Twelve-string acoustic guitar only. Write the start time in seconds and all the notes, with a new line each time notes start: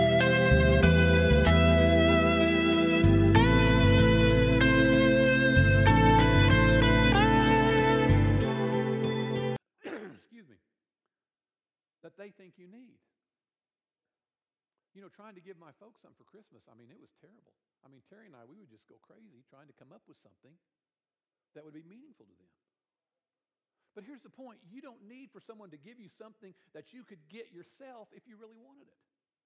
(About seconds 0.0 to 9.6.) Already playing: E3 B3 E4 B4
0.83 E3
1.14 E4
1.45 B3
1.77 E4
2.08 B3
2.40 E4
2.72 B4
3.04 B3
3.34 A3
3.66 E4
3.98 C4
4.29 E4
4.60 C4
4.92 E4
5.55 C4
5.88 A3
6.19 E4
6.52 C4
6.82 E4
7.15 C4
7.46 E4
7.77 B4
8.09 C4
8.40 A3 B4
8.72 G4
9.04 B4
9.35 G4